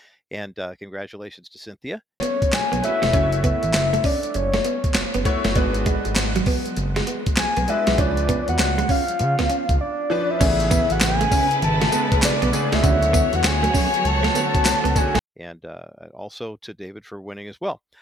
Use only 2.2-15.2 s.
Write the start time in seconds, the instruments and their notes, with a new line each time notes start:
Already playing: grand piano A3 C#4 F#4 B4, soft synth lead C#5
2.22 clean electric guitar B3, closed hi-hat
2.42 kick, closed hi-hat
2.53 analog synth bass B1, soft synth lead G#5, snare, clap, closed hi-hat
2.72 analog synth bass B1, clean electric guitar B3, closed hi-hat
2.82 grand piano A3 C#4 F#4 B4, soft synth lead E5, muted clean electric guitar stroke, closed hi-hat
3.02 analog synth bass E1, clean electric guitar A3, snare, closed hi-hat
3.12 analog synth bass F#1, grand piano A3 E4 F#4 C#5, clean electric guitar C#4, kick, closed hi-hat
3.32 closed hi-hat
3.44 clean electric guitar B3, soft synth lead E5, kick, closed hi-hat
3.63 analog synth bass A1, muted clean electric guitar stroke, closed hi-hat
3.73 analog synth bass F#1, muted clean electric guitar stroke, snare, clap, closed hi-hat
3.93 clean electric guitar A3, closed hi-hat
4.04 clean electric guitar C#4, soft synth lead D5, kick, open hi-hat
4.23 closed hi-hat
4.34 analog synth bass F#1, soft synth lead C#5, muted clean electric guitar stroke, closed hi-hat
4.53 clean electric guitar A3, snare, closed hi-hat
4.64 clean electric guitar B3, closed hi-hat
4.84 kick, closed hi-hat
4.94 analog synth bass F#1, snare, clap, closed hi-hat
5.14 analog synth bass F#1, clean electric guitar B3, closed hi-hat
5.25 grand piano A3 E4 F#4 C#5, muted clean electric guitar stroke, kick, closed hi-hat
5.44 analog synth bass F#1, clean electric guitar A3, snare, closed hi-hat
5.55 analog synth bass G#1, grand piano G#3 D4 F#4 B4, clean electric guitar B3, kick, closed hi-hat
5.74 closed hi-hat
5.86 clean electric guitar G#3, kick, closed hi-hat
6.05 analog synth bass G#1, muted clean electric guitar stroke, closed hi-hat
6.16 analog synth bass G#1, muted clean electric guitar stroke, snare, clap, closed hi-hat
6.36 clean electric guitar F#3, closed hi-hat
6.46 clean electric guitar B3, kick, open hi-hat
6.66 closed hi-hat
6.77 analog synth bass F#1, muted clean electric guitar stroke, closed hi-hat
6.96 clean electric guitar G#3, snare, closed hi-hat
7.07 clean electric guitar B3, closed hi-hat
7.26 kick, closed hi-hat
7.37 analog synth bass B1, soft synth lead G#5, snare, clap, closed hi-hat
7.57 analog synth bass B1, clean electric guitar B3, closed hi-hat
7.68 grand piano G#3 D4 F#4 B4, soft synth lead E5, muted clean electric guitar stroke, closed hi-hat
7.87 analog synth bass B1, clean electric guitar G#3, snare, closed hi-hat
7.98 analog synth bass C#2, grand piano F3 C#4 D4 B4, clean electric guitar C#4, soft synth lead D5, kick, closed hi-hat
8.17 closed hi-hat
8.29 clean electric guitar B3, kick, closed hi-hat
8.48 analog synth bass E2, soft synth lead F#5, muted clean electric guitar stroke, closed hi-hat
8.59 analog synth bass C#2, muted clean electric guitar stroke, snare, clap, closed hi-hat
8.78 clean electric guitar G#3, closed hi-hat
8.89 clean electric guitar C#4, soft synth lead F5, kick, open hi-hat
9.08 closed hi-hat
9.19 analog synth bass C#3, muted clean electric guitar stroke, closed hi-hat
9.39 analog synth bass C#2, clean electric guitar B3, snare, closed hi-hat
9.50 clean electric guitar C#4, closed hi-hat
9.69 analog synth bass C#2, kick, closed hi-hat
9.81 soft synth lead D5
10.10 grand piano F3 C#4 D4 B4
10.30 soft synth lead E5
10.41 analog synth bass A1, grand piano C#3 A3 B3 G#4, string section C#3 B3 E4 B4, clean electric guitar C#4, kick, closed hi-hat, crash, tambourine
10.60 closed hi-hat
10.71 clean electric guitar B3, kick, closed hi-hat, tambourine
10.90 analog synth bass A1, soft synth lead F#5, muted clean electric guitar stroke, closed hi-hat
11.01 analog synth bass A1, soft synth lead G#5, muted clean electric guitar stroke, snare, clap, closed hi-hat, tambourine
11.21 clean electric guitar A3, closed hi-hat
11.32 clean electric guitar C#4, kick, open hi-hat, tambourine
11.51 closed hi-hat
11.62 analog synth bass G#1, soft synth lead A5, muted clean electric guitar stroke, closed hi-hat
11.81 clean electric guitar A3, snare, closed hi-hat
11.92 grand piano C#3 G#3 A3 B3, clean electric guitar B3, closed hi-hat, tambourine
12.12 kick, closed hi-hat
12.22 analog synth bass B1, soft synth lead D5, snare, clap, closed hi-hat, tambourine
12.42 analog synth bass B1, clean electric guitar B3, closed hi-hat
12.52 grand piano C#3 A3 B3 G#4, muted clean electric guitar stroke, closed hi-hat, tambourine
12.72 analog synth bass C#2, clean electric guitar A3, soft synth lead E5, snare, closed hi-hat
12.83 analog synth bass D2, grand piano D3 A3 C#4 F#4, string section F#3 F#4 C#5, clean electric guitar C#4, kick, closed hi-hat, tambourine
13.03 closed hi-hat
13.13 clean electric guitar B3, kick, closed hi-hat, tambourine
13.33 analog synth bass E2, soft synth lead F#5, muted clean electric guitar stroke, closed hi-hat
13.43 analog synth bass D2, soft synth lead G#5, muted clean electric guitar stroke, snare, clap, closed hi-hat, tambourine
13.63 clean electric guitar A3, closed hi-hat
13.74 clean electric guitar C#4, kick, open hi-hat, tambourine
13.94 closed hi-hat
14.04 analog synth bass C#2, soft synth lead A5, muted clean electric guitar stroke, closed hi-hat
14.23 clean electric guitar A3, snare, closed hi-hat
14.34 grand piano D3 A3 C#4 F#4, clean electric guitar B3, closed hi-hat, tambourine
14.55 kick, closed hi-hat
14.65 analog synth bass C#2, snare, clap, closed hi-hat, tambourine
14.84 analog synth bass C#2, clean electric guitar B3, closed hi-hat
14.95 grand piano D3 A3 C#4 F#4, soft synth lead G#5, muted clean electric guitar stroke, kick, closed hi-hat, tambourine
15.15 analog synth bass G#1, clean electric guitar A3, snare, closed hi-hat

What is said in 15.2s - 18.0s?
and uh, also to David for winning as well.